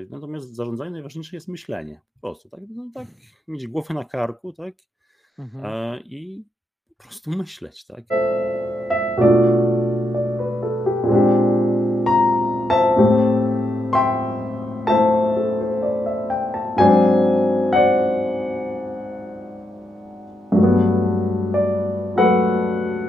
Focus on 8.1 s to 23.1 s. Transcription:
Already playing: A#2 A3 C4 D4 A4 C5 D5 E5 F5
8.90 E5
9.17 B2 A3 D4 D5
9.22 F4 A4
10.15 D5
10.39 B4
10.63 A4
10.86 G4
11.03 A#2 G#3
11.09 C4 D4
11.15 G4
12.06 A#5
12.70 C5 E5 A5
12.97 A2 A3 C4 G4
13.93 E5 G5 C6
14.87 A3 E4 C5 E5 A5
15.37 A4
15.60 C5
15.83 D5
16.06 E5
16.30 G5
16.54 A5
16.77 G#2 F#3 C4 C5 D5 G#5
16.81 D4
17.73 C5 D5 F#5
20.52 G2 F#3
20.59 A3
20.63 B3
21.54 D5
22.16 F#3 A3 A4 B4 F#5

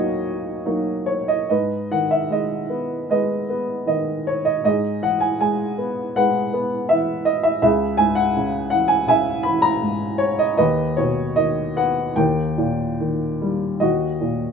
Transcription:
Already playing: D#2 F#3 A#3 D#4 F#4 C#5 D#5 F5
0.66 F#3 A#3 D#4
1.06 C#5
1.28 D#5
1.50 G#2 B4 D#5
1.91 D#3 F#5
2.11 E5
2.30 G#3 D#5
2.70 B3
3.10 G#3 B4 D#5
3.49 B3
3.86 D#3 D#5
4.27 C#5
4.45 D#5
4.64 G#2 G#4 D#5
5.02 E3 F#5
5.20 G#5
5.40 G#3 G#5
5.78 B3
6.16 G#3 B4 F#5
6.53 B3
6.89 E3 E5
7.25 D#5
7.43 E5
7.62 C#2 G#4 E5
7.97 G#2 G#5
8.15 F#5
8.36 C#3
8.70 E3 F#5
8.88 G#5
9.07 C#3 E5 G#5
9.43 E3 B5
9.62 A#5
9.82 G#2
10.18 C#5
10.39 D#5
10.57 D#2 B4 D#5
10.97 B2 C#5
11.36 D#3 D#5
11.77 B3 F#5
12.16 D#2 A#4 G5
12.58 A#2
13.00 D#3
13.41 G3
13.80 D#2 F#4 D#5
14.21 A#2

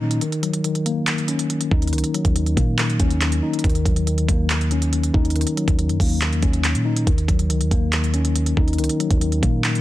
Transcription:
Already playing: A#2 D#3 F#3 A#3 C#4
0.00 D#4
0.11 closed hi-hat
0.21 D#3, closed hi-hat
0.32 closed hi-hat
0.42 F#3, closed hi-hat
0.54 closed hi-hat
0.64 D#3, closed hi-hat
0.75 closed hi-hat
0.86 A#3, closed hi-hat
1.07 D#3, clap, closed hi-hat
1.18 closed hi-hat
1.28 C#4, closed hi-hat
1.39 closed hi-hat
1.50 closed hi-hat
1.61 closed hi-hat
1.71 D#2 D#4, kick
1.82 closed hi-hat
1.87 closed hi-hat
1.93 C#2 D#3, closed hi-hat
1.98 closed hi-hat
2.04 closed hi-hat
2.14 F#3, closed hi-hat
2.25 D#2, kick, closed hi-hat
2.35 D#3, closed hi-hat
2.46 closed hi-hat
2.56 A#2 A#3, kick, closed hi-hat
2.78 D#3, clap, closed hi-hat
2.90 closed hi-hat
3.00 D#2 C#4, kick, closed hi-hat
3.11 closed hi-hat
3.21 clap, closed hi-hat
3.32 closed hi-hat
3.43 D#4
3.53 closed hi-hat
3.59 closed hi-hat
3.64 D#2 D#3, kick, closed hi-hat
3.70 closed hi-hat
3.75 closed hi-hat
3.85 D#2 F#3, kick, closed hi-hat
3.96 closed hi-hat
4.07 D#3, closed hi-hat
4.18 closed hi-hat
4.29 D#2 A#3, kick, closed hi-hat
4.50 clap, closed hi-hat
4.61 closed hi-hat
4.71 C#4, closed hi-hat
4.82 closed hi-hat
4.93 closed hi-hat
5.04 closed hi-hat
5.14 D#2 D#4, kick
5.25 closed hi-hat
5.30 closed hi-hat
5.36 D#3, closed hi-hat
5.41 closed hi-hat
5.47 closed hi-hat
5.56 F#3, closed hi-hat
5.68 D#2, kick, closed hi-hat
5.79 D#3, closed hi-hat
5.89 F#2, closed hi-hat
6.00 D#2 A#3, kick, open hi-hat
6.21 D#3, clap, closed hi-hat
6.32 E2, closed hi-hat
6.42 D#2 C#4, kick, closed hi-hat
6.53 closed hi-hat
6.64 clap, closed hi-hat
6.75 A#2, closed hi-hat
6.85 D#4
6.96 closed hi-hat
7.07 D#2 D#3, kick, closed hi-hat
7.18 closed hi-hat
7.28 D#2 F#3, kick, closed hi-hat
7.39 closed hi-hat
7.50 C#2 D#3, closed hi-hat
7.61 D#2, closed hi-hat
7.71 D#2 A#3, kick, closed hi-hat
7.93 D#3, clap, closed hi-hat
8.04 closed hi-hat
8.14 C#4, closed hi-hat
8.25 closed hi-hat
8.36 closed hi-hat
8.46 closed hi-hat
8.57 D#2 D#4, kick
8.68 closed hi-hat
8.73 closed hi-hat
8.78 C#2 D#3, closed hi-hat
8.84 closed hi-hat
8.89 closed hi-hat
9.00 F#3, closed hi-hat
9.11 D#2, kick, closed hi-hat
9.21 D#3, closed hi-hat
9.32 closed hi-hat
9.42 A#2 A#3, kick, closed hi-hat
9.64 D#3, clap, closed hi-hat
9.75 closed hi-hat

